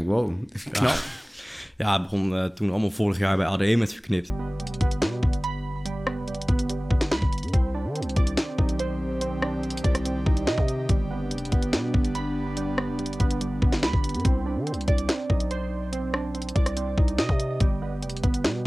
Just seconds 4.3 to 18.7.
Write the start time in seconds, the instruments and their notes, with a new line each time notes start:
Already playing: 808-style bass G1, synth keys G3
4.39 synth keys B3
4.60 808-style bass F1, synth keys G3, closed hi-hat
4.67 closed hi-hat
4.74 closed hi-hat
4.81 808-style bass G1, synth keys B3, kick, closed hi-hat
4.91 closed hi-hat
5.02 808-style bass B2, synth keys G3, snare, closed hi-hat
5.23 808-style bass G1, synth keys B3, kick
5.33 closed hi-hat
5.44 synth keys B5, closed hi-hat
5.85 synth keys G3, closed hi-hat
6.07 synth keys B3, cross-stick
6.17 808-style bass F1
6.28 synth keys G3, closed hi-hat
6.33 808-style bass G1, closed hi-hat
6.42 closed hi-hat
6.48 808-style bass G1, synth keys B3, kick, closed hi-hat
6.59 closed hi-hat
6.70 synth keys G3, closed hi-hat
6.91 808-style bass G1, synth keys B3, kick
7.01 snare, closed hi-hat
7.11 808-style bass D2, synth keys B5, snare
7.22 808-style bass G1, kick
7.33 closed hi-hat
7.38 closed hi-hat
7.43 808-style bass G2, closed hi-hat
7.48 closed hi-hat
7.53 808-style bass C2, analog synth pad D#3 C4 G4, synth keys C4, kick, closed hi-hat
7.74 synth keys D4
7.85 808-style bass D#3
7.95 synth keys C4, closed hi-hat
8.01 808-style bass C2, closed hi-hat
8.09 closed hi-hat
8.16 808-style bass C2, synth keys D5, kick, closed hi-hat
8.27 closed hi-hat
8.37 synth keys C4, snare, closed hi-hat
8.58 808-style bass B1, synth keys D#4, kick
8.69 closed hi-hat
8.79 synth keys C5, closed hi-hat
9.21 synth keys C4, closed hi-hat
9.42 synth keys D4, cross-stick
9.63 synth keys C4, closed hi-hat
9.70 closed hi-hat
9.77 closed hi-hat
9.84 808-style bass C2, synth keys D5, kick, closed hi-hat
9.95 cross-stick, closed hi-hat
10.05 synth keys C4, closed hi-hat
10.26 808-style bass C2, synth keys D#4, kick
10.37 closed hi-hat
10.47 808-style bass C3, synth keys D#5, snare
10.58 808-style bass C3, kick
10.68 closed hi-hat
10.89 808-style bass G1, synth keys G3, analog synth pad B3 D4, kick, closed hi-hat
11.11 synth keys B3
11.31 808-style bass F1, synth keys G3, closed hi-hat
11.38 closed hi-hat
11.45 closed hi-hat
11.52 808-style bass G1, synth keys B3, kick, closed hi-hat
11.63 closed hi-hat
11.73 808-style bass B2, synth keys G3, snare, closed hi-hat
11.94 808-style bass G1, synth keys B3, kick
12.05 closed hi-hat
12.15 synth keys B5, closed hi-hat
12.57 synth keys G3, closed hi-hat
12.78 synth keys B3, cross-stick
12.89 808-style bass F1
12.99 synth keys G3, closed hi-hat
13.04 808-style bass G1, closed hi-hat
13.13 closed hi-hat
13.20 808-style bass G1, synth keys B3, kick, closed hi-hat
13.31 closed hi-hat
13.41 synth keys G3, closed hi-hat
13.62 808-style bass G1, synth keys B3, kick
13.72 snare, closed hi-hat
13.83 808-style bass D2, synth keys B5, snare
13.93 808-style bass G1, kick
14.04 closed hi-hat
14.09 closed hi-hat
14.14 808-style bass G2, closed hi-hat
14.20 closed hi-hat
14.25 808-style bass C2, synth keys C4, kick, closed hi-hat
14.46 synth keys D4
14.56 808-style bass D#3
14.67 synth keys C4, closed hi-hat
14.72 808-style bass C2, closed hi-hat
14.81 closed hi-hat
14.88 808-style bass C2, synth keys D5, kick, closed hi-hat
14.98 closed hi-hat
15.09 synth keys C4, snare, closed hi-hat
15.30 808-style bass B1, synth keys D#4, kick
15.40 closed hi-hat
15.51 synth keys C5, closed hi-hat
15.92 synth keys C4, closed hi-hat
16.14 synth keys D4, cross-stick
16.35 synth keys C4, closed hi-hat
16.42 closed hi-hat
16.49 closed hi-hat
16.55 808-style bass C2, synth keys D5, kick, closed hi-hat
16.66 cross-stick, closed hi-hat
16.77 synth keys C4, closed hi-hat
16.98 808-style bass C2, synth keys D#4, kick
17.08 closed hi-hat
17.18 808-style bass C3, synth keys D#5, snare
17.29 808-style bass C3, kick
17.40 closed hi-hat
17.60 808-style bass G1, synth keys G3, kick, closed hi-hat
17.82 synth keys B3
18.02 808-style bass F1, synth keys G3, closed hi-hat
18.10 closed hi-hat
18.17 closed hi-hat
18.23 808-style bass G1, synth keys B3, kick, closed hi-hat
18.34 closed hi-hat
18.44 808-style bass B2, synth keys G3, snare, closed hi-hat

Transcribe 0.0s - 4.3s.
Wow, knap. Ja, het begon eh, toen allemaal vorig jaar bij ADE met verknipt.